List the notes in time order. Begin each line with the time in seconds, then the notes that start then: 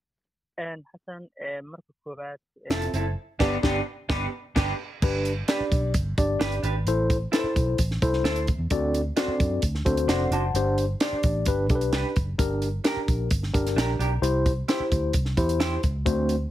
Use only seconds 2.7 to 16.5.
Already playing: F1 C4 F4 A4 E5
2.70 C4 E4 A4, snare, closed hi-hat
2.82 closed hi-hat
2.93 F#1 C4 E4 A4, closed hi-hat
3.39 G1 B3 D4 G4 B4 D5, kick, snare, crash
3.63 G1 B3 D4 G4 B4 D5, kick, snare
4.09 G1 B3 D4 G4 B4, kick, snare
4.56 G1 B3 D4 G4 B4, kick, snare, crash
5.02 G1 D4 G4 B4, kick, crash
5.25 closed hi-hat
5.48 D4 G4 B4 D5, snare, closed hi-hat
5.60 muted fingered electric bass stroke
5.71 B1, kick, closed hi-hat
5.94 G1, kick, closed hi-hat
6.17 G1 D4 G4 D5, kick, closed hi-hat
6.40 G1 D4 G4 B4, snare, closed hi-hat
6.52 closed hi-hat
6.63 G#1 D4 G4 B4, closed hi-hat
6.85 A1 E4 A4 C5, closed hi-hat
7.10 kick, closed hi-hat
7.32 E4 A4 B4 C5, snare, closed hi-hat
7.39 C5
7.43 muted fingered electric bass stroke
7.56 B1, kick, closed hi-hat
7.78 A1, kick, closed hi-hat
7.91 snare
8.02 C2 E4 A4 C5, kick, closed hi-hat
8.13 snare
8.23 D2 E4 A4 C5, snare, closed hi-hat
8.36 closed hi-hat
8.47 kick, closed hi-hat
8.58 E2
8.70 D2 C4 D4 F#4 A4 D5, kick, closed hi-hat
8.94 closed hi-hat
9.16 C4 D4 F#4 A4 C5 D5, snare, closed hi-hat
9.28 muted fingered electric bass stroke
9.40 F#2, kick, closed hi-hat
9.62 D2, kick, closed hi-hat
9.75 snare
9.85 D2 C4 D4 F#4 A4 C5, kick, closed hi-hat
9.97 closed hi-hat
10.07 F1 D4 F#4 C5 D5 F#5, snare, closed hi-hat
10.31 F#1 D4 F#4 C5 F#5 A5, closed hi-hat
10.54 G1 D4 G4 C5, closed hi-hat
10.78 closed hi-hat
11.00 D4 G4 C5 D5, snare, closed hi-hat
11.12 muted fingered electric bass stroke
11.23 A1, kick, closed hi-hat
11.45 G1 D4 G4 B4, kick, closed hi-hat
11.69 B1 D4 G4 A4, kick, closed hi-hat
11.75 B4
11.81 closed hi-hat
11.92 C2 D4 G4 B4, snare, closed hi-hat
12.16 F#1, kick, closed hi-hat
12.39 G1 D4 G4 A#4, kick, closed hi-hat
12.62 closed hi-hat
12.84 D4 G4 A#4, snare, closed hi-hat
12.96 muted fingered electric bass stroke
13.08 A#1, kick, closed hi-hat
13.30 G1, kick, closed hi-hat
13.43 snare
13.54 G1 D4 G4 A#4, kick, closed hi-hat
13.66 snare, closed hi-hat
13.76 A#1 D4 G4 A#4, snare, closed hi-hat
13.99 B1 D4 G4 A#4, closed hi-hat
14.22 C2 E4 G4 C5, closed hi-hat
14.46 kick, closed hi-hat
14.68 E4 G4 C5, snare, closed hi-hat
14.80 muted fingered electric bass stroke
14.91 D2, kick, closed hi-hat
15.13 C2, kick, closed hi-hat
15.25 snare
15.37 E2 E4 G4 C5, kick, closed hi-hat
15.49 closed hi-hat
15.60 E4 G4 C5, snare, closed hi-hat
15.83 C#2, kick, closed hi-hat
16.06 D2 A3 C4 D4 F#4 C5, kick, closed hi-hat
16.29 closed hi-hat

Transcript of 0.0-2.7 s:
Xasan marka koowaad